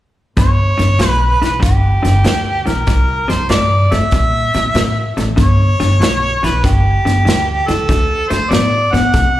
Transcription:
0.37 upright bass G1, clean electric guitar G2 D3, harmonica C#5, kick, snare, closed hi-hat
0.78 upright bass G1, clean electric guitar G2 D3, snare, closed hi-hat
0.99 upright bass B1, clean electric guitar G2 E3, snare, closed hi-hat
1.10 harmonica B4
1.42 upright bass B1, clean electric guitar G2 E3, harmonica B4, snare, closed hi-hat
1.60 upright bass G1, clean electric guitar G2 D3, harmonica G4, kick, closed hi-hat
1.64 snare
2.03 upright bass G1, clean electric guitar G2 D3, snare, closed hi-hat
2.24 upright bass D2, clean electric guitar G2 E3, snare, closed hi-hat
2.66 upright bass B1, clean electric guitar G2 E3, harmonica A#4, snare, closed hi-hat
2.87 upright bass C2, clean electric guitar C3 G3, kick, snare, closed hi-hat
3.28 upright bass C2, clean electric guitar C3 G3, harmonica C5, snare, closed hi-hat
3.49 upright bass G2, clean electric guitar C3 A3, harmonica D5, snare, closed hi-hat
3.92 upright bass G2, clean electric guitar C3 A3, harmonica E5, snare, closed hi-hat
4.11 upright bass A#2, clean electric guitar C3 G3, kick, snare, closed hi-hat
4.54 upright bass A#2, clean electric guitar C3 G3, snare, closed hi-hat
4.75 upright bass A2, clean electric guitar C3 A3, snare, closed hi-hat
5.17 upright bass A1, clean electric guitar C3 A3, snare, closed hi-hat
5.36 upright bass G1, clean electric guitar G2 D3, harmonica C#5, kick, snare, closed hi-hat
5.80 upright bass G1, clean electric guitar G2 D3, snare, closed hi-hat
6.00 upright bass B1, clean electric guitar G2 E3, snare, closed hi-hat
6.43 upright bass B1, clean electric guitar G2 E3, harmonica B4, snare, closed hi-hat
6.64 upright bass G1, clean electric guitar G2 D3, harmonica G4, kick, snare, closed hi-hat
7.05 upright bass G1, clean electric guitar G2 D3, snare, closed hi-hat
7.25 upright bass D2, clean electric guitar G2 E3, snare, closed hi-hat
7.68 upright bass C#2, clean electric guitar G2 E3, harmonica A4, snare, closed hi-hat
7.89 upright bass D2, clean electric guitar D3 A3, kick, snare, closed hi-hat
8.29 upright bass D2, clean electric guitar D3 A3, harmonica C5, snare, closed hi-hat
8.51 upright bass A2, clean electric guitar D3 B3, harmonica D5, snare, closed hi-hat
8.93 upright bass A2, clean electric guitar D3 B3, harmonica F#5, snare, closed hi-hat
9.14 upright bass C3, clean electric guitar D3 A3, kick, snare, closed hi-hat

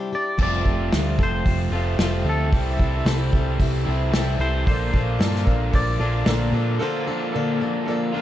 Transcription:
Already playing: steel-string acoustic guitar C3 G3 D4 E4 G4
0.13 steel-string acoustic guitar D4 E4 G4, clean electric guitar D5
0.38 picked electric bass F1, overdriven electric guitar F2 C3 A3, steel-string acoustic guitar F3 G3 C4 F4 A4, kick, crash
0.43 clean electric guitar D5
0.65 picked electric bass F1, steel-string acoustic guitar C4 F4 A4, kick
0.92 picked electric bass D2, steel-string acoustic guitar F3 G3 C4 F4, snare, open hi-hat
0.96 steel-string acoustic guitar A4
1.19 picked electric bass F1, steel-string acoustic guitar C4 F4 A4, kick
1.23 clean electric guitar C5
1.45 picked electric bass F1, steel-string acoustic guitar G3 C4 F4 A4, kick, open hi-hat
1.70 picked electric bass F1, overdriven electric guitar C3 F3 A3, steel-string acoustic guitar A4
1.75 overdriven electric guitar F2, steel-string acoustic guitar C4 F4
1.97 picked electric bass F1, overdriven electric guitar F2 C3 A3, steel-string acoustic guitar F3 G3 A4, snare, open hi-hat
2.02 steel-string acoustic guitar C4 F4
2.24 picked electric bass D2, steel-string acoustic guitar C4 F4 A4
2.29 clean electric guitar A4
2.51 picked electric bass C2, steel-string acoustic guitar C3 G3 C4 E4 A4, overdriven electric guitar E3, kick, open hi-hat
2.77 picked electric bass C2, steel-string acoustic guitar E4 A4, kick
2.81 steel-string acoustic guitar C4
3.05 picked electric bass C2, steel-string acoustic guitar C3 G3 C4 E4 A4, snare, open hi-hat
3.32 picked electric bass C2, steel-string acoustic guitar E4 A4, kick
3.36 steel-string acoustic guitar C4
3.59 picked electric bass C2, steel-string acoustic guitar G3 C4 E4 A4, kick, open hi-hat
3.85 picked electric bass C2, overdriven electric guitar C3 E3 G3 C4 E4, steel-string acoustic guitar A4
3.89 steel-string acoustic guitar C4 E4
4.13 picked electric bass C2, steel-string acoustic guitar C3 G3 C4 E4 A4, overdriven electric guitar E3, snare, open hi-hat
4.39 picked electric bass C2, steel-string acoustic guitar C4 E4 A4, clean electric guitar C5
4.67 picked electric bass A#1, steel-string acoustic guitar A#2 D3 F3 A#3 D4 A4, overdriven electric guitar F4, upright piano A4 A#4 D5, clean electric guitar C5, kick, open hi-hat
4.93 picked electric bass A#1, steel-string acoustic guitar F3 A#3 D4 A4, kick
5.19 picked electric bass G2, steel-string acoustic guitar A#2 D3 F3 A#3 D4 A4, upright piano A4 A#4 D5, snare, open hi-hat
5.35 snare
5.44 picked electric bass A#1, steel-string acoustic guitar A#3 D4 A4, upright piano A4 A#4 D5, kick
5.49 steel-string acoustic guitar F3
5.71 picked electric bass A#1, steel-string acoustic guitar F3 A#3, upright piano A4 A#4 C5, clean electric guitar D5, kick, open hi-hat
5.75 steel-string acoustic guitar D4 A4
5.99 picked electric bass A#1, overdriven electric guitar A#2 D3 F4, steel-string acoustic guitar A#3 D4 A4
6.04 steel-string acoustic guitar F3
6.26 picked electric bass A#1, steel-string acoustic guitar A#2 D3 F3 A#3 D4 A4, upright piano A4 A#4 D5, snare, open hi-hat
6.31 overdriven electric guitar F4
6.52 picked electric bass A#2, steel-string acoustic guitar A#3 D4 A4
6.57 steel-string acoustic guitar F3
6.79 steel-string acoustic guitar A#2 D3 F3 A#3 D4 A4, upright piano A4 A#4 C5
6.84 overdriven electric guitar F4
7.07 steel-string acoustic guitar F3 A#3 D4 A4
7.32 steel-string acoustic guitar A#2 D3 A#3 D4, upright piano A4 A#4 D5
7.36 steel-string acoustic guitar F3 A4
7.57 upright piano A4 A#4 D5
7.61 steel-string acoustic guitar F3 A#3 D4 A4
7.85 steel-string acoustic guitar F3 A#3 D4, upright piano A4 A#4 D5
7.90 steel-string acoustic guitar A4
8.13 overdriven electric guitar A#2 D3 F4, steel-string acoustic guitar D4 A4
8.17 steel-string acoustic guitar F3 A#3

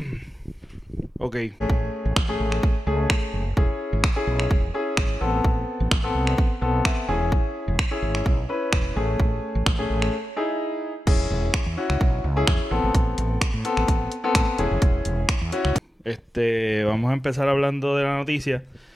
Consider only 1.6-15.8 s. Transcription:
Already playing: grand piano A3 C#4 G#4
1.69 fretless electric bass A1, kick
2.05 fretless electric bass A1
2.16 fretless electric bass A1, finger snap, kick
2.28 grand piano A3 C#4 G#4
2.40 fretless electric bass A1
2.52 finger snap
2.63 kick
2.86 fretless electric bass C#2, grand piano A3 C#4 G#4
3.10 finger snap, kick
3.34 fretless electric bass F#1
3.57 fretless electric bass E1, grand piano C#4 E4 G#4, kick
3.93 fretless electric bass G#1
4.04 finger snap, kick
4.16 grand piano C#4 E4 G#4
4.27 fretless electric bass B1
4.40 finger snap
4.51 fretless electric bass E1, kick
4.74 grand piano C#4 E4 G#4
4.97 fretless electric bass G#1, finger snap, kick
5.21 fretless electric bass A1, grand piano B3 C4 A4
5.44 fretless electric bass A1, kick
5.80 fretless electric bass A1
5.91 finger snap, kick
6.03 grand piano B3 C4 A4
6.15 fretless electric bass C2
6.27 finger snap
6.38 kick
6.61 fretless electric bass B1, grand piano B3 C4 A4
6.85 grand piano E5, finger snap, kick
7.08 fretless electric bass E1, grand piano C#4 E4 G#4 G#5
7.32 kick
7.68 fretless electric bass E1
7.79 finger snap, kick
7.91 grand piano C#4 E4 G#4
8.02 fretless electric bass G#1
8.15 finger snap
8.26 fretless electric bass B1, kick
8.49 grand piano C#4 E4 B4
8.73 fretless electric bass E1, finger snap, kick
8.96 fretless electric bass A1, grand piano A3 C#4 G#4
9.20 fretless electric bass A1, kick
9.55 fretless electric bass A1
9.66 fretless electric bass A1, finger snap, kick
9.78 grand piano A3 C#4 G#4
9.90 fretless electric bass A1
10.02 finger snap
10.36 grand piano D#4 E4 G#4
11.07 fretless electric bass E1, grand piano C#4 E4 G#4, kick, crash
11.30 fretless electric bass E1
11.54 finger snap, kick
11.66 fretless electric bass E2
11.77 grand piano C#4 E4 F#4
11.90 fretless electric bass C#2, finger snap
12.01 fretless electric bass B1, kick
12.24 fretless electric bass C#2
12.36 grand piano C#4 E4 G#4
12.47 fretless electric bass E2, finger snap, kick
12.71 fretless electric bass A1, grand piano B3 C4 A4
12.83 fretless electric bass G#1
12.95 fretless electric bass A1, kick, closed hi-hat
13.18 fretless electric bass A1, closed hi-hat
13.41 finger snap, kick, closed hi-hat
13.54 fretless electric bass A2
13.64 grand piano B3 C4 A4, closed hi-hat
13.77 fretless electric bass A1, finger snap
13.88 fretless electric bass A1, kick, closed hi-hat
14.12 closed hi-hat
14.24 grand piano B3 C4 A4
14.35 fretless electric bass A2, finger snap, kick, closed hi-hat
14.58 fretless electric bass E1, grand piano C#4 E4 G#4, closed hi-hat
14.71 fretless electric bass F#1
14.82 fretless electric bass E1, kick, closed hi-hat
15.05 fretless electric bass E1, closed hi-hat
15.29 finger snap, kick, closed hi-hat
15.41 fretless electric bass E2
15.52 grand piano C#4 E4 F#4, closed hi-hat
15.65 fretless electric bass C#2, finger snap

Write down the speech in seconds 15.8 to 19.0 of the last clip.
este, vamos a empezar hablando de la noticia